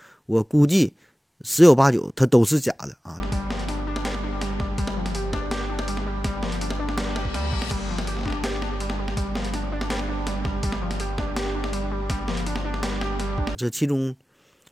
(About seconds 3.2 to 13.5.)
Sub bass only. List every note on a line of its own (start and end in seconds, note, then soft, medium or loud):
3.20 3.31 G1 loud
3.32 4.77 G1 loud
4.78 6.23 G1 loud
6.24 7.36 G1 loud
7.34 7.54 D2 medium
7.53 7.69 A#1 medium
7.71 9.16 G1 loud
9.17 10.62 G1 loud
10.63 12.09 G1 loud
12.10 13.55 G1 loud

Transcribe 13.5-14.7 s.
这其中。